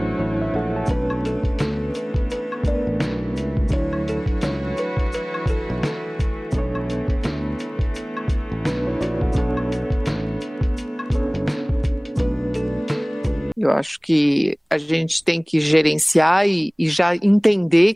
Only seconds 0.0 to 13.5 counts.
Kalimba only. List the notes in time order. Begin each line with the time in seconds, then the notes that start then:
0.91 B4
1.26 A4
1.61 A4
1.96 B4
2.32 B4
2.68 D5
3.73 C#5
4.09 A4
4.45 C#5
4.79 B4
5.14 B4
5.50 A4
5.86 A4
12.20 B4
12.55 A4
12.91 A4
13.26 B4